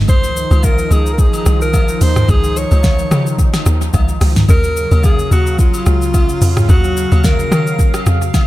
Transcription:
0.08 log drum bass C#2, analog synth pad D#3 F3 D#4, alto saxophone C5, kick, high agogo, shaker
0.24 shaker
0.37 shaker
0.51 log drum bass C#2, high agogo, shaker
0.63 alto saxophone A#4, kick, low woodblock, shaker
0.78 shaker
0.91 log drum bass C#2, alto saxophone G#4, high agogo, shaker
1.06 shaker
1.13 alto saxophone A#4
1.18 alto saxophone G#4, kick, shaker
1.33 high agogo, shaker
1.46 log drum bass C2, cross-stick, shaker
1.61 alto saxophone A#4, shaker
1.74 kick, high agogo, low woodblock, shaker
1.88 shaker
2.01 log drum bass D#2, alto saxophone C5, open hi-hat, shaker
2.16 cross-stick, mid tom, shaker
2.28 log drum bass C#2, alto saxophone G#4, kick, high agogo, shaker
2.44 shaker
2.57 alto saxophone C#5, shaker
2.71 log drum bass C#2, high agogo, shaker
2.83 kick, snare, low woodblock, shaker
2.99 shaker
3.11 log drum bass C#3, cross-stick, high agogo, shaker
3.27 shaker
3.39 kick, shaker
3.54 cross-stick, snare, high agogo, shaker
3.66 log drum bass D#2, cross-stick, shaker
3.81 shaker
3.93 log drum bass C#2, kick, high agogo, low woodblock, shaker
4.08 shaker
4.21 log drum bass C#2, cross-stick, open hi-hat, shaker
4.36 snare, mid tom, shaker
4.49 log drum bass D#2, analog synth pad C#3 F#3 F5, alto saxophone A#4, kick, high agogo, shaker
4.64 shaker
4.77 shaker
4.91 log drum bass D#2, high agogo, shaker
5.03 alto saxophone G#4, kick, low woodblock, shaker
5.19 shaker
5.31 log drum bass D#2, alto saxophone F#4, high agogo, shaker
5.47 shaker
5.59 alto saxophone F4, kick, shaker
5.74 high agogo, shaker
5.86 log drum bass C#2, cross-stick, shaker
6.02 shaker
6.14 kick, high agogo, low woodblock, shaker
6.29 shaker
6.41 log drum bass F2, open hi-hat, shaker
6.57 cross-stick, mid tom, shaker
6.69 log drum bass D#2, alto saxophone F#4, kick, high agogo, shaker
6.84 shaker
6.97 shaker
7.12 log drum bass D#2, high agogo, shaker
7.24 alto saxophone A#4, kick, snare, low woodblock, shaker
7.39 shaker
7.51 log drum bass D#3, cross-stick, high agogo, shaker
7.67 shaker
7.79 kick, shaker
7.94 cross-stick, high agogo, shaker
8.06 log drum bass F2, cross-stick, shaker
8.22 shaker
8.34 kick, snare, high agogo, low woodblock, shaker

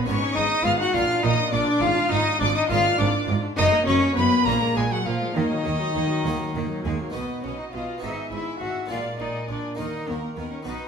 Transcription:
0.05 double bass section G#1, harpsichord G#2 B3 D#4 G#4, cello section G#2, viola section B3, cello C#4, violin section C#5 C#6
0.21 viola section D#4
0.34 double bass section G#1, harpsichord G#2, cello section G#2, viola section B3, cello D#4, violin section D#5 D#6
0.49 viola section D#4
0.64 double bass section G#1, harpsichord G#2, cello section G#2, viola section B3, cello F4, violin section F5 F6
0.79 viola section D#4, cello F#4, violin section F#5 F#6
0.93 double bass section A#1, cello section A#2, harpsichord A#2 A#3 D4 F4, cello F4, viola section F4, violin section F5 F6
1.09 viola section D4
1.23 double bass section A#1, cello section A#2, harpsichord A#2, cello D#4, viola section F4, violin section D#5 D#6
1.38 viola section D4
1.52 double bass section A#1, cello section A#2, harpsichord A#2, cello D4, viola section F4, violin section D5 D6
1.68 viola section D4
1.81 double bass section G#1, cello section G#2, harpsichord G#2, cello F4, viola section F4, violin section F5 F6
1.96 viola section D4
2.11 double bass section G#1, cello section G#2, harpsichord G#2, cello D#4, viola section F4, violin section D#5 D#6
2.27 viola section D4
2.40 double bass section G#1, cello section G#2, harpsichord G#2, cello D4, viola section F4, violin section D5 D6
2.54 viola section D4, cello D#4, violin section D#5 D#6
2.70 double bass section G#1, harpsichord G#2 A#3 D4 F4, cello section G#2, cello F4, viola section F4, violin section F5 F6
2.84 viola section D4
2.98 double bass section G#1, harpsichord G#2, cello section G#2, cello D4, viola section F4, violin section D5 D6
3.14 viola section D4
3.28 double bass section G#1, harpsichord G#2, cello section G#2, viola section F4
3.43 viola section D4
3.56 double bass section F#1, harpsichord F#2 A#3 D#4 F#4, cello section F#2, viola section F#3, cello D#4, violin section D#5 D#6
3.72 viola section A#3
3.86 double bass section F#1, harpsichord F#2, cello section F#2, viola section F#3, cello C#4, violin section C#5 C#6
4.00 viola section A#3
4.15 double bass section F#1, cello section F#2, harpsichord F#2, viola section F#3, cello B3, violin section B4 B5
4.31 viola section A#3
4.45 double bass section A#1, cello section A#2, harpsichord A#2 A#3 D4 G#4, cello A#3, viola section A#3, violin section A#4 A#5
4.60 viola section G#3
4.75 double bass section A#1, cello section A#2, harpsichord A#2, cello G#3, viola section A#3, violin section G#4 G#5
4.90 cello F#3, viola section G#3, violin section F#4 F#5
5.05 double bass section A#1, cello section A#2, harpsichord A#2, cello F3, viola section A#3, violin section F4 F5
5.20 viola section G#3
5.35 double bass section D#2, cello D#3, cello section D#3, harpsichord D#3, viola section A#3, violin section D#4 D#5
5.50 viola section F#3
5.65 double bass section D#2, harpsichord D#3, cello section D#3, viola section A#3
5.79 viola section F#3
5.94 double bass section D#2, harpsichord D#3, cello section D#3, viola section A#3
6.09 viola section F#3
6.24 double bass section D#2, cello section D#3, harpsichord D#3 A#3 D#4 F#4, viola section A#3
6.39 viola section F#3
6.54 double bass section D#2, cello section D#3, harpsichord D#3, viola section A#3
6.68 viola section F#3
6.84 double bass section D#2, harpsichord D#3, cello section D#3, cello G#3, viola section A#3, violin section G#4
6.99 viola section F#3, cello A#3, violin section A#4
7.10 harpsichord B3 D#4 F#4
7.14 double bass section B1, harpsichord B2, cello section B2, cello B3, violin section B4 F#5, viola section D#5
7.43 double bass section B1, harpsichord B2, cello section B2, cello C#4, violin section C#5 F#5, viola section D#5
7.58 cello D#4, violin section D#5
7.72 double bass section B1, harpsichord B2, cello section B2, cello F4, viola section D#5, violin section F5 F#5
7.98 harpsichord B3 E4
8.02 double bass section G#1, harpsichord G#2, cello section G#2, cello D#4, violin section D#5 G#5, viola section E5
8.31 double bass section G#1, cello section G#2, harpsichord G#2, cello E4, viola section E5, violin section E5 G#5
8.60 double bass section G#1, harpsichord G#2, cello section G#2, cello F#4, viola section E5, violin section F#5 G#5
8.86 harpsichord G#3 A#3 D4, viola section D5, violin section G#5
8.90 double bass section A#1, harpsichord A#2, cello section A#2, cello F4, violin section F5
9.18 double bass section A#1, harpsichord A#2, cello section A#2, cello D#4, viola section D5, violin section D#5 G#5
9.48 double bass section A#1, harpsichord A#2, cello section A#2, cello D4, viola section D5, violin section D5 G#5
9.75 double bass section D#2, harpsichord D#3 A#3 D#4, cello section D#3, cello D#4, viola section A#4, violin section D#5 F#5
10.08 double bass section D#2, harpsichord D#3, cello section D#3, cello A#3, viola section A#4, violin section A#4 F#5
10.36 double bass section D#2, harpsichord D#3, cello section D#3, cello B3, viola section A#4, violin section B4 F#5
10.51 cello C#4, violin section C#5
10.63 double bass section B1, harpsichord B2 B3 F#4, cello section B2, cello D#4, viola section B4, violin section F#5
10.67 violin section D#5

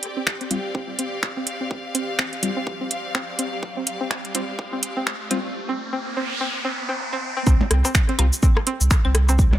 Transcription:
Already playing: string section C4 G4 D5 G5, riser
0.03 closed hi-hat
0.17 synth pluck C4
0.27 finger snap, kick
0.41 synth pluck C4, closed hi-hat
0.51 synth stab G3 C4 F4, string section F5, closed hi-hat
0.75 synth pluck C4, kick
0.99 synth pluck C4, closed hi-hat
1.23 finger snap, kick
1.37 synth pluck C4
1.47 closed hi-hat
1.61 synth pluck C4
1.71 kick
1.95 synth pluck C4, closed hi-hat
2.19 synth pluck C4, finger snap, kick
2.33 closed hi-hat
2.43 synth stab G3 C4 F4, closed hi-hat
2.57 synth pluck C4
2.67 kick
2.81 synth pluck C4
2.91 closed hi-hat
3.15 synth pluck C4, finger snap, kick
3.39 synth pluck C4, closed hi-hat
3.63 kick
3.77 synth pluck C4
3.87 closed hi-hat
4.01 synth pluck C4
4.11 finger snap, kick
4.25 closed hi-hat
4.35 synth stab G3 C4 F4, synth pluck C4, closed hi-hat
4.59 kick
4.73 synth pluck C4
4.83 closed hi-hat
4.97 synth pluck C4
5.07 finger snap, kick
5.31 synth stab G3 C4 F4, synth pluck C4, closed hi-hat
5.55 noise sweep
5.69 synth pluck C4
5.93 synth pluck C4
6.17 synth pluck C4
6.41 synth pluck C4
6.65 synth pluck C4
6.89 synth pluck C4
7.13 synth pluck C4
7.37 synth pluck C4
7.47 sub bass C2, synth pluck C4, kick, cabasa, percussion blips
7.61 percussion blips
7.71 sub bass C2, cross-stick, closed hi-hat
7.85 synth pluck C4, cabasa, percussion blips
7.95 finger snap, kick, cabasa
8.09 synth pluck C4, closed hi-hat
8.19 sub bass C2, synth stab G3 C4 F4, closed hi-hat, claves, percussion blips
8.33 cabasa
8.43 synth pluck C4, kick, cabasa
8.57 cross-stick, percussion blips
8.67 synth pluck C4, closed hi-hat
8.81 sub bass C2, cabasa
8.91 finger snap, kick, cabasa, percussion blips
9.05 sub bass C2, synth pluck C4, claves
9.15 cross-stick, closed hi-hat
9.29 synth pluck C4, cabasa, percussion blips
9.39 kick, cabasa
9.53 percussion blips

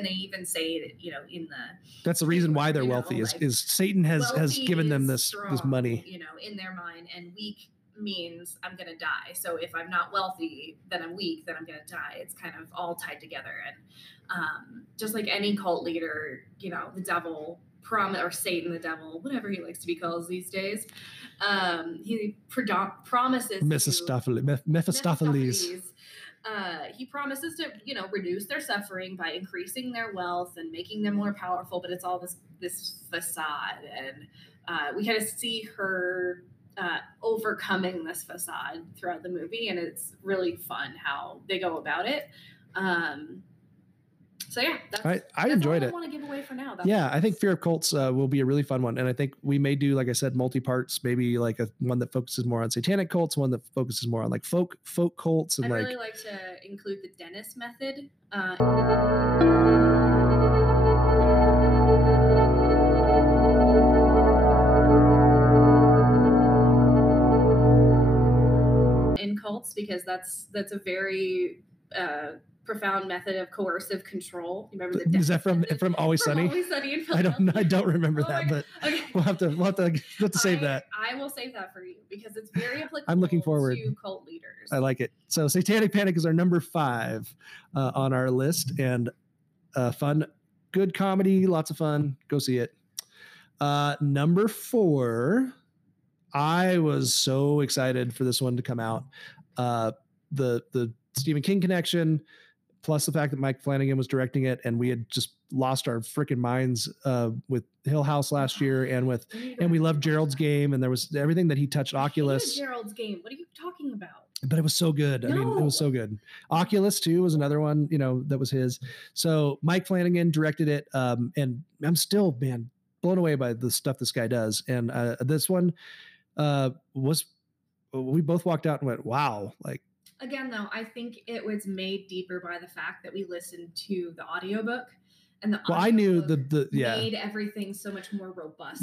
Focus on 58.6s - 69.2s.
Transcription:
Already playing: synth drone B1 B2, analog synth pad B2 D4 A4 E5 F#5, synth texture A4
59.41 synth bell E4

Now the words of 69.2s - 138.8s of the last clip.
in cults because that's that's a very uh, profound method of coercive control. You remember the is that from method? from Always From Sunny? Always Sunny in I don't I don't remember Oh that, but Okay. we'll have to we'll have to, we'll have to save that. I will save that for you because it's very applicable. I'm looking forward. to cult leaders. I like it. So Satanic Panic is our number five uh, on our list, and uh, fun, good comedy, lots of fun. Go see it. Uh, number four, I was so excited for this one to come out. Uh, the the Stephen King connection, plus the fact that Mike Flanagan was directing it, and we had just lost our freaking minds uh, with Hill House last year, and with and we loved Gerald's Game, and there was everything that he touched. Oculus, Gerald's game. What are you talking about? but it was so good. I mean, it was so good. Oculus too was another one, you know, that was his. So Mike Flanagan directed it, um, and I'm still man blown away by the stuff this guy does. And uh, this one uh, was we both walked out and went, "Wow!" Like Again, though, I think it was made deeper by the fact that we listened to the audiobook and the well, I knew the the yeah. made everything so much more robust.